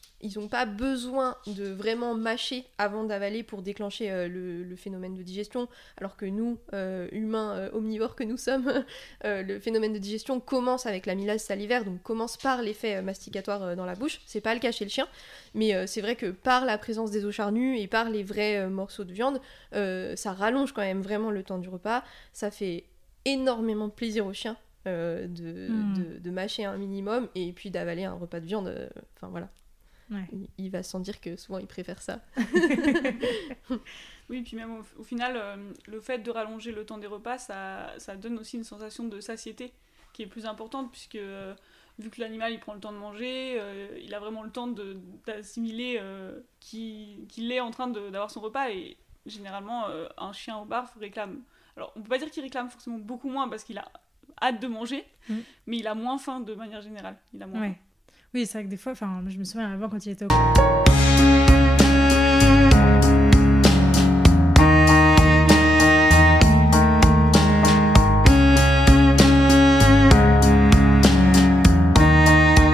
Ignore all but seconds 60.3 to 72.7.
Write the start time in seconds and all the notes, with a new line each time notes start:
Already playing: A#1 A#2 D#3 A#5
60.55 D#3 C#5, kick, closed hi-hat
60.86 C#2 C#3 C#4, kick, crash
61.17 C#3, closed hi-hat
61.48 C#2 C#3, kick, closed hi-hat
61.79 C#3 C#4, snare, closed hi-hat
62.10 C#3, closed hi-hat
62.40 G#1 C#3, closed hi-hat
62.71 C#2 G#2 G#3, kick, closed hi-hat
63.02 C#3 G#3, closed hi-hat
63.33 C#2 C#3, kick, closed hi-hat
63.64 C#3 F#3, snare, closed hi-hat
63.94 C#3, snare, closed hi-hat
64.25 E2 C#3, kick, closed hi-hat
64.56 D#2 D#3 D#4, kick, closed hi-hat
64.87 D#3, closed hi-hat
65.17 D#2 D#3, kick, closed hi-hat
65.48 D#3 D#4, snare, closed hi-hat
65.80 D#3, closed hi-hat
66.10 E2 D#3, closed hi-hat
66.41 D#2 A3, kick, closed hi-hat
66.71 D#3 A3, closed hi-hat
67.02 D#2 D#3, kick, closed hi-hat
67.26 A3
67.34 D#3 G#3, snare, closed hi-hat
67.63 D#3, snare, closed hi-hat
67.95 G#1 D#3, kick, closed hi-hat
68.25 C#2 C#3 C#4, kick, closed hi-hat
68.56 C#3, closed hi-hat
68.87 C#2 C#3, kick, closed hi-hat
69.18 C#3 C#4, snare, closed hi-hat
69.49 C#3, closed hi-hat
69.80 G#1 C#3, closed hi-hat
70.11 C#2 G#2 G#3, kick, closed hi-hat
70.42 C#3 G#3, closed hi-hat
70.72 C#2 C#3, kick, closed hi-hat
71.03 C#3 F#3, snare, closed hi-hat
71.34 C#3, snare, closed hi-hat
71.64 E2 C#3, kick, closed hi-hat
71.95 D#2 D#3 D#4, kick, closed hi-hat
72.26 D#3, closed hi-hat
72.57 D#2 D#3, kick, closed hi-hat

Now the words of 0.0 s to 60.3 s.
ils n'ont pas besoin de vraiment mâcher avant d'avaler pour déclencher euh, le, phénomène de digestion, alors que nous, euh, humains euh, omnivores que nous sommes, le phénomène de digestion commence avec la l'amylase salivaire, donc commence par l'effet masticatoire dans la bouche. C'est pas le cas chez le chien, mais c'est vrai que par la présence des os charnus et par les vrais morceaux de viande, ça rallonge quand même vraiment le temps du repas. Ça fait énormément plaisir au chien hmm. de, de, mâcher un minimum et puis d'avaler un repas de viande. Enfin voilà. Il, va sans dire que souvent il préfère ça. oui, puis même au, final, euh, le fait de rallonger le temps des repas, ça, ça, donne aussi une sensation de satiété qui est plus importante, puisque euh, vu que l'animal il prend le temps de manger, euh, il a vraiment le temps d'assimiler qu'il est en train d'avoir son repas, et généralement, un chien au bar réclame. Alors, on peut pas dire qu'il réclame forcément beaucoup moins parce qu'il a hâte de manger, mm. mais il a moins faim de manière générale. Il a moins faim. Oui, c'est vrai que des fois, enfin, je me souviens avant quand il était aux